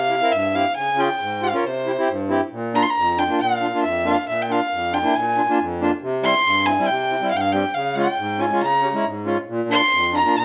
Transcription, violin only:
0.00 0.33 F5 medium
0.32 0.56 E5 medium
0.55 0.75 F5 medium
0.76 1.01 G#5 loud
1.00 1.45 G5 loud
1.43 1.57 F5 medium
1.58 1.68 C#5 soft
1.66 2.09 C5 medium
2.75 2.84 A#5 loud
2.82 2.92 C6 medium
2.90 3.20 A#5 loud
3.18 3.40 G5 medium
3.41 3.81 F5 medium
3.83 4.08 E5 medium
4.07 4.28 F5 medium
4.28 4.43 E5 medium
4.42 4.53 G5 medium
4.51 4.95 F5 medium
4.94 5.17 G5 medium
5.16 5.59 G#5 medium
6.24 6.68 C6 loud
6.66 6.88 G#5 medium
6.87 7.30 G5 medium
7.31 7.38 F5 medium
7.36 7.42 G5 medium
7.40 7.53 F5 medium
7.52 7.76 G5 medium
7.74 7.97 F5 medium
7.96 8.42 G5 medium
8.41 8.62 G#5 medium
8.63 9.03 A#5 medium
9.71 10.11 C6 loud
10.17 10.40 A#5 loud
10.38 10.44 G#5 medium

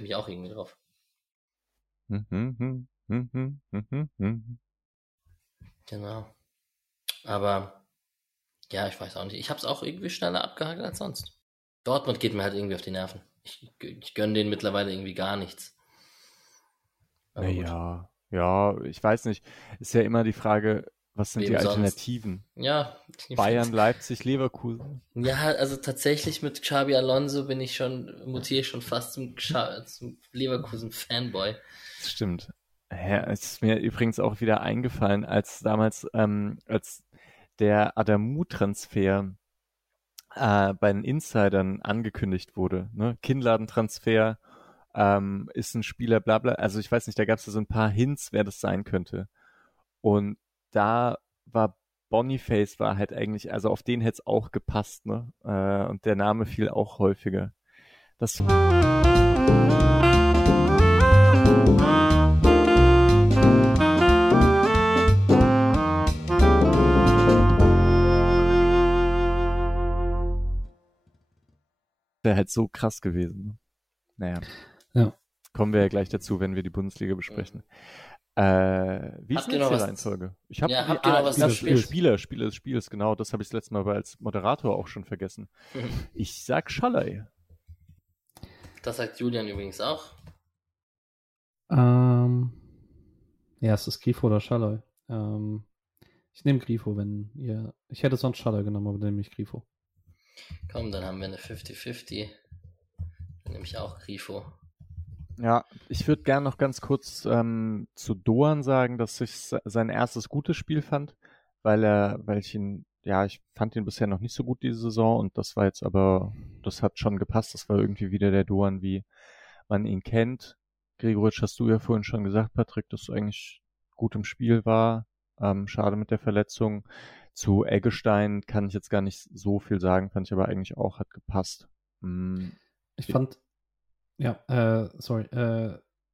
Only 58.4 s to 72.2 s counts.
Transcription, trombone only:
58.46 58.68 G3 medium
58.67 58.82 F3 medium
58.80 59.01 D#3 medium
59.01 59.35 F3 medium
59.33 59.68 C3 medium
59.67 59.99 D#3 medium
60.00 60.31 F3 medium
60.32 60.68 F3 medium
60.66 60.78 G3 medium
60.77 61.00 A3 medium
60.99 61.33 C4 medium
61.32 61.65 C3 medium
61.77 62.28 D#3 medium
62.43 62.63 F3 medium
62.66 63.27 F3 medium
63.35 63.74 C3 medium
63.78 63.96 D#3 medium
63.98 64.34 F3 medium
64.32 64.67 G3 medium
64.65 65.08 A3 medium
65.29 65.76 C3 medium
65.75 66.07 D#3 medium
66.29 66.39 F3 medium
66.40 66.59 G3 medium
66.62 67.56 F3 medium
67.60 70.45 F3 medium

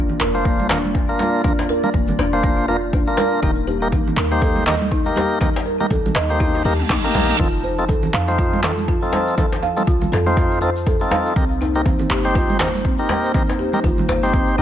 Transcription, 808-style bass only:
0.00 0.14 F1 medium
0.21 1.14 F1 medium
1.94 2.12 F1 medium
2.19 3.13 F1 medium
3.43 3.94 D#1 medium
3.92 4.11 A#1 medium
4.17 5.11 D#2 medium
5.91 6.09 A#1 medium
6.15 6.64 D#2 medium
6.65 6.83 D#2 loud
6.90 7.00 A#1 medium
7.15 7.33 A#1 medium
7.39 7.91 F1 medium
7.89 8.07 C2 medium
8.14 9.08 F2 medium
9.87 10.06 C2 medium
10.12 11.06 F2 loud
11.36 11.87 C2 medium
11.86 12.04 G1 medium
12.10 13.04 G1 loud
13.84 14.02 G1 medium
14.09 14.58 G1 medium
14.58 14.62 G1 loud

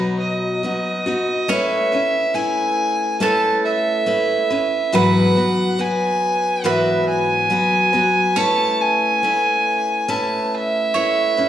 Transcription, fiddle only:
0.00 0.20 B4 medium
0.20 1.51 D#5 medium
1.49 2.36 E5 medium
2.35 3.20 G#5 medium
3.20 3.61 A5 medium
3.65 4.97 E5 medium
4.95 5.82 F#5 medium
5.81 6.69 G#5 medium
6.67 7.08 E5 medium
7.08 8.38 G#5 medium
8.37 8.82 A5 loud
8.81 10.11 G#5 loud
10.09 10.56 A5 medium
10.54 11.48 E5 medium

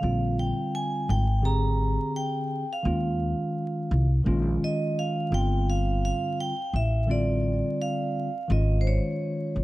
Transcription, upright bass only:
0.03 0.50 A#1 medium
1.09 1.96 G#1 medium
2.85 3.33 D#2 medium
3.91 4.21 C2 loud
4.26 4.56 A#1 loud
5.32 6.09 G1 medium
6.73 7.61 A1 medium
8.50 8.97 G#1 loud
9.56 9.64 A#1 medium

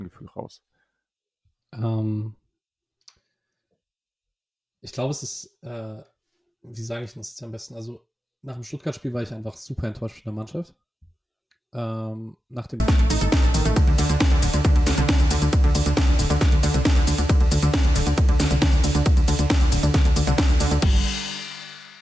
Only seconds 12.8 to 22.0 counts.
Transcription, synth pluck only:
12.88 12.94 A3 loud
12.99 13.03 A3 medium
13.10 13.13 D#4 medium
13.21 13.24 A4 medium
13.32 13.36 D#4 loud
13.43 13.46 A4 medium
13.54 13.60 D#3 medium
13.65 13.72 A3 medium
13.76 13.80 D3 medium
13.87 13.90 D3 medium
13.98 14.05 D3 loud
14.09 14.14 D3 medium
14.21 14.23 D3 medium
14.32 14.38 D3 loud
14.43 14.47 D3 medium
14.54 14.56 D3 medium
14.65 14.71 D3 loud
14.76 14.80 D3 medium
14.87 14.89 D3 medium
14.98 15.04 D3 loud
15.09 15.13 D3 medium
15.20 15.22 D3 medium
15.31 15.37 D3 loud
15.42 15.46 D3 medium
15.53 15.55 D3 medium
15.64 15.70 D3 loud
15.75 15.79 D3 medium
15.86 15.88 D3 medium
15.97 16.03 D3 loud
16.08 16.12 D3 medium
16.19 16.22 D3 medium
16.30 16.36 D3 loud
16.41 16.45 D3 medium
16.52 16.55 D3 medium
16.63 16.69 D3 loud
16.74 16.78 D3 medium
16.85 16.88 D3 medium
16.96 17.02 D3 loud
17.07 17.11 D3 medium
17.18 17.21 D3 medium
17.29 17.35 D3 loud
17.40 17.45 D3 medium
17.51 17.54 D3 medium
17.63 17.69 D3 loud
17.85 17.87 D3 medium
17.96 18.02 D3 loud
18.07 18.11 D3 medium
18.18 18.20 D3 medium
18.29 18.35 D3 loud
18.40 18.44 D3 medium
18.51 18.53 D3 medium
18.62 18.68 D3 loud
18.73 18.77 D3 medium
18.84 18.86 D3 medium
18.95 19.01 D3 loud
19.06 19.10 D3 medium
19.17 19.19 D3 medium
19.28 19.34 D3 loud
19.39 19.43 D3 medium
19.50 19.52 D3 medium
19.61 19.67 D3 loud
19.72 19.76 D3 medium
19.83 19.86 D3 medium
19.94 20.00 D3 loud
20.05 20.09 D3 medium
20.16 20.19 D3 medium
20.27 20.33 D3 loud
20.38 20.42 D3 medium
20.49 20.52 D3 medium
20.60 20.66 D3 loud
20.71 20.75 D3 medium
20.82 21.03 G3 medium

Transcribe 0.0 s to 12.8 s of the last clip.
Gefühl raus. Ähm, ich glaube, es ist, äh, wie sage ich das jetzt am besten? Also nach dem Stuttgart-Spiel war ich einfach super enttäuscht von der Mannschaft. Ähm, nach dem